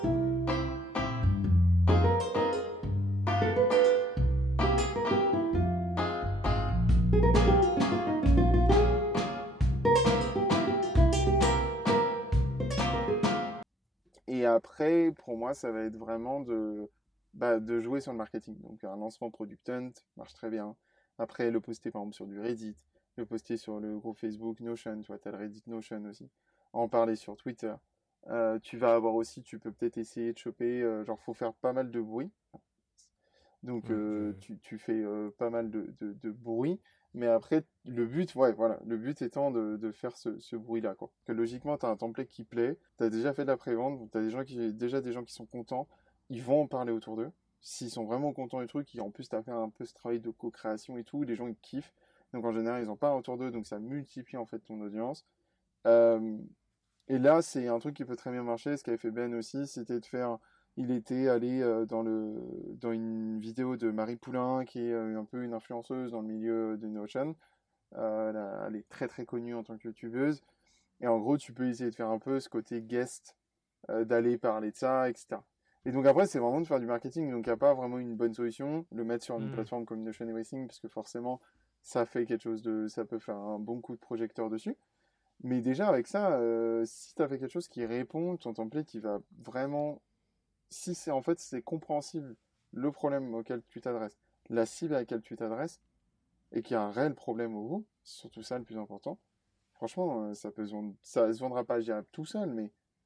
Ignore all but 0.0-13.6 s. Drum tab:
HH |------|------|------|------|
SD |------|------|------|------|
BD |------|------|------|------|

HH |------|x-x-x-|x-x-x-|x-x-x-|
SD |------|--o-o-|--o-o-|--o-o-|
BD |------|o-----|o-----|o-----|

HH |x-x-x-|x-x-x-|
SD |--o-o-|--o-o-|
BD |o-----|o-----|